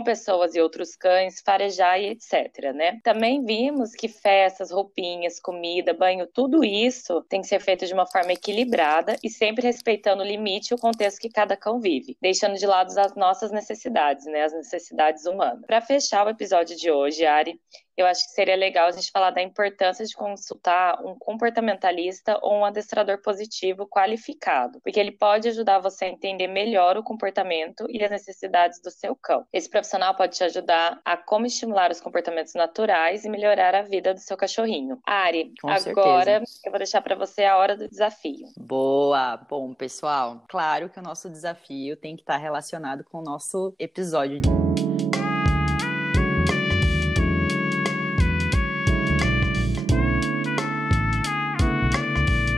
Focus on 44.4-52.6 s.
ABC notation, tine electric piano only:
X:1
M:4/4
L:1/8
Q:"Swing 16ths" 1/4=88
K:Emix
V:1 name="Tine electric piano" clef=bass
[D,F,G,CE]3 z2 [C,D,F,G,F]2 z | [D,F,G,CE]3 z2 [C,D,F,G,E]2 z | [D,A,B,CE]3 z2 [C,D,A,B,E]2 z |]